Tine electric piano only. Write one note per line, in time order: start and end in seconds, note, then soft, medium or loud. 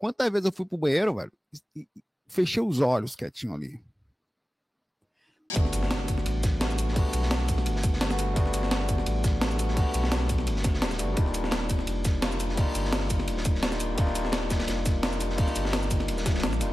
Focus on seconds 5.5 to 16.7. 5.53 6.58 G3 loud
5.53 6.58 A3 medium
5.53 6.59 B3 medium
5.57 6.60 D4 medium
5.57 6.60 F#4 loud
6.59 6.65 G3 medium
6.59 6.66 A3 medium
6.59 6.66 B3 medium
6.59 6.66 D4 medium
6.59 6.67 F#4 medium
6.93 8.07 G3 loud
6.93 8.08 A3 medium
6.93 8.09 B3 medium
6.97 8.09 D4 medium
6.97 8.10 F#4 loud
8.09 8.32 G3 medium
8.09 8.34 A3 medium
8.09 8.34 B3 medium
8.09 8.35 D4 medium
8.09 8.35 F#4 loud
8.34 9.38 G3 loud
8.34 9.39 A3 medium
8.34 9.40 B3 loud
8.38 9.40 D4 medium
8.38 9.41 F#4 loud
9.40 9.46 G3 medium
9.40 9.46 A3 medium
9.40 9.47 B3 medium
9.40 9.47 D4 medium
9.40 9.47 F#4 medium
9.74 10.88 G3 loud
9.74 10.89 A3 medium
9.74 10.89 B3 medium
9.78 10.90 D4 medium
9.78 10.91 F#4 loud
10.98 11.13 G3 medium
10.98 11.15 A3 medium
10.98 11.15 B3 medium
10.98 11.15 D4 medium
10.98 11.16 F#4 medium
11.14 12.19 G3 loud
11.14 12.20 A#3 medium
11.14 12.20 D4 loud
11.18 12.21 D#4 medium
11.18 12.22 F4 loud
12.21 12.27 G3 medium
12.21 12.27 A#3 medium
12.21 12.28 D4 medium
12.21 12.28 D#4 medium
12.21 12.28 F4 medium
12.55 13.69 G3 loud
12.55 13.70 A#3 medium
12.55 13.70 D4 medium
12.59 13.71 D#4 medium
12.59 13.72 F4 loud
13.71 13.94 G3 medium
13.71 13.96 A#3 medium
13.71 13.96 D4 medium
13.71 13.96 D#4 medium
13.71 13.97 F4 medium
13.95 15.00 G3 loud
13.95 15.01 A#3 loud
13.95 15.01 D4 loud
13.99 15.02 D#4 medium
13.99 15.03 F4 loud
15.02 15.08 G3 medium
15.02 15.08 A#3 medium
15.02 15.08 D4 medium
15.02 15.09 D#4 medium
15.02 15.09 F4 medium
15.35 16.50 G3 loud
15.35 16.50 A#3 medium
15.35 16.51 D4 medium
15.40 16.52 D#4 medium
15.40 16.52 F4 loud
16.60 16.72 G3 medium
16.60 16.72 A#3 medium
16.60 16.72 D4 medium
16.60 16.72 D#4 medium
16.60 16.72 F4 medium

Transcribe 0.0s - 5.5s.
Quantas vezes eu fui pro banheiro, velho, fechei os olhos quietinho ali.